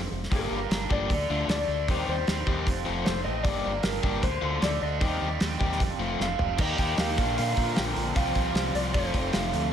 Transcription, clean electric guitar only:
0.35 0.94 A#4 medium
0.92 1.49 D5 medium
1.50 1.90 D5 medium
1.91 2.08 C5 medium
2.09 2.83 C5 loud
3.05 3.24 C5 loud
3.25 3.43 D#5 loud
3.43 3.85 D5 loud
3.83 4.24 A#4 medium
4.23 4.63 C5 medium
4.63 4.82 D5 medium
4.83 5.57 D#5 loud
6.22 6.61 F5 medium
6.61 6.79 D#5 medium
6.79 6.99 G5 loud
7.00 7.37 F5 loud
7.38 7.78 F5 medium
7.78 8.16 G5 medium
8.16 8.78 F5 medium
8.75 8.81 D5 medium
8.93 9.35 C5 medium
9.34 9.71 F5 medium

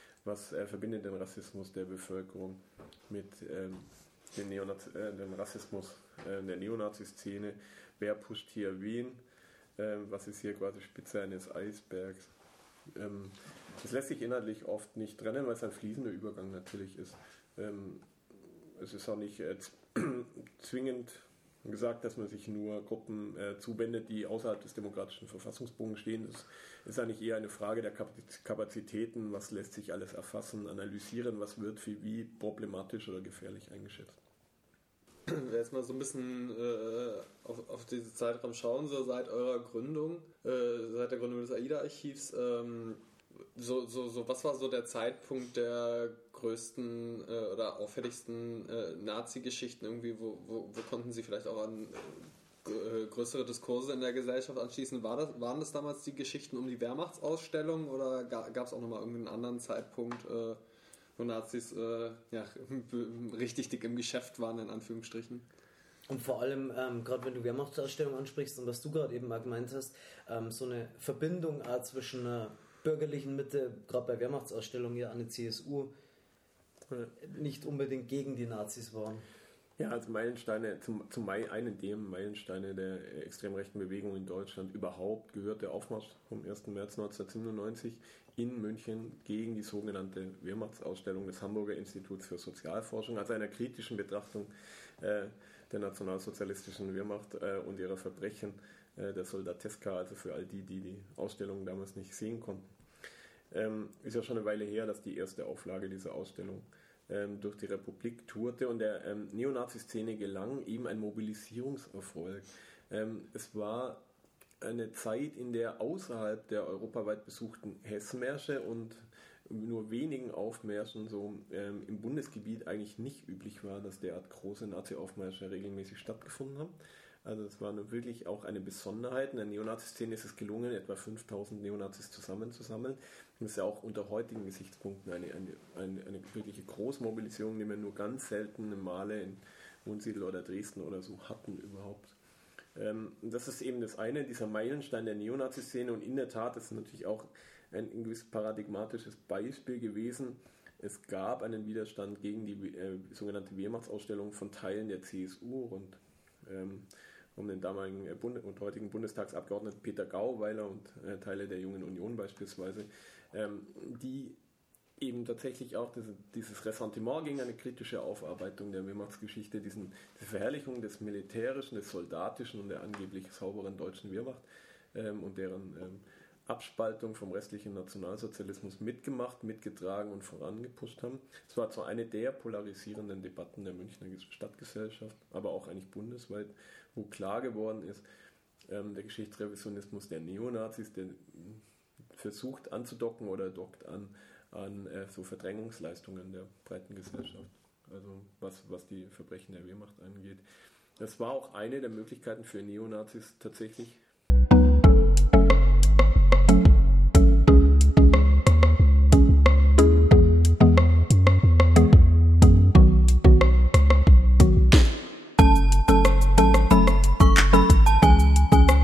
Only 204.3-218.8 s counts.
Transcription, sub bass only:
204.30 204.44 B1 medium
204.51 204.79 C#2 loud
204.84 205.26 F#1 loud
205.33 205.84 F#1 loud
205.83 206.11 G#1 medium
206.16 206.58 F#1 loud
206.65 207.07 F#1 medium
207.15 207.43 G#1 loud
207.48 207.90 C#2 loud
207.97 208.39 C#2 medium
208.47 208.75 D#2 medium
208.80 209.22 C#2 loud
209.29 209.80 C#2 medium
209.78 210.07 D#2 medium
210.12 210.54 E2 loud
210.61 211.03 E2 medium
211.10 211.38 F#2 loud
211.43 211.85 E2 loud
211.93 212.44 E2 medium
212.42 212.70 F#2 loud
212.75 213.17 B1 loud
213.25 213.67 B1 medium
213.74 214.02 C#2 medium
214.07 214.49 B1 loud
214.57 214.71 B1 medium
215.39 215.81 F#1 loud
215.88 216.39 F#1 loud
216.38 216.66 G#1 loud
216.71 217.13 F#1 loud
217.20 217.62 F#1 medium
217.70 217.98 G#1 medium
218.03 218.45 C#2 loud
218.52 218.83 C#2 medium

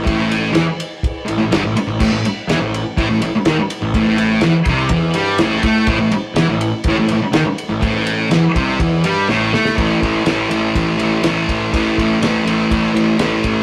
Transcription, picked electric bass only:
0.07 0.51 A1 medium
0.54 0.65 E2 medium
1.28 1.39 A1 medium
1.40 1.51 A1 medium
1.52 1.63 G1 loud
1.64 1.75 A1 medium
1.76 muted picked electric bass stroke soft
1.87 1.99 A1 medium
2.00 2.10 A1 medium
2.11 2.22 A1 medium
2.23 muted picked electric bass stroke soft
2.47 2.58 E2 loud
2.59 2.82 A1 medium
2.98 3.07 A1 loud
3.08 3.20 A1 medium
3.21 3.32 A1 medium
3.32 muted picked electric bass stroke soft
3.45 3.56 D#2 medium
3.57 muted picked electric bass stroke soft
3.82 3.93 A1 medium
3.94 4.39 A1 medium
4.42 4.53 E2 loud
4.67 4.89 C2 medium
4.90 5.13 E2 loud
5.15 5.37 G2 loud
5.37 5.61 A1 medium
5.64 5.86 A2 loud
5.87 5.98 A1 medium
5.98 6.10 A1 medium
6.11 muted picked electric bass stroke soft
6.34 6.46 E2 loud
6.47 6.70 A1 medium
6.85 6.95 A1 loud
6.95 7.07 A1 medium
7.09 7.19 A1 medium
7.20 muted picked electric bass stroke soft
7.32 7.44 D#2 medium
7.45 muted picked electric bass stroke soft
7.69 7.81 A1 medium
7.83 8.28 A1 loud
8.31 8.42 E2 medium
8.56 8.78 C2 loud
8.80 9.02 E2 loud
9.04 9.27 G2 medium
9.29 9.51 A1 medium
9.52 9.75 A2 medium
9.78 9.94 A1 medium
10.03 10.19 A1 medium
10.27 10.43 A1 medium
10.51 10.67 A1 medium
10.76 10.92 A1 medium
10.98 11.15 A1 medium
11.22 11.39 A1 medium
11.49 11.65 A1 medium
11.73 11.89 A1 medium
11.98 12.14 A1 medium
12.21 12.38 A1 medium
12.46 12.62 A1 medium
12.71 12.87 A1 medium
12.94 13.11 A1 medium
13.18 13.35 A1 medium
13.45 13.61 A1 medium

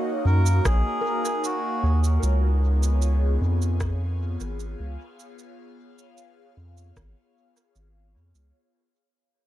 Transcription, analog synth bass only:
0.25 0.60 F#2 loud
0.65 0.83 A#1 medium
1.83 2.18 D#2 loud
2.23 3.38 C#2 loud
3.41 4.37 F2 loud
4.40 4.75 G#1 medium
4.80 4.97 C#2 medium
6.57 6.92 F2 loud
6.97 7.14 G#1 medium
7.76 8.17 G#1 medium
8.15 8.33 F2 medium
8.35 8.52 C#2 medium

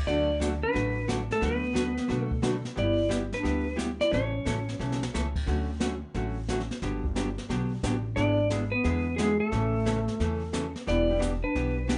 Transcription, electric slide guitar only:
0.07 0.39 D5 loud
0.63 1.06 B4 loud
1.32 1.44 A4 medium
1.45 2.26 B4 medium
2.26 2.63 A4 medium
2.79 3.09 D5 loud
3.34 3.76 B4 medium
4.01 4.13 D5 medium
4.14 5.32 C#5 medium
8.16 8.48 D5 loud
8.72 9.20 B4 loud
9.16 9.40 G#4 medium
9.40 10.72 A4 medium
10.88 11.20 D5 loud
11.44 11.86 B4 medium

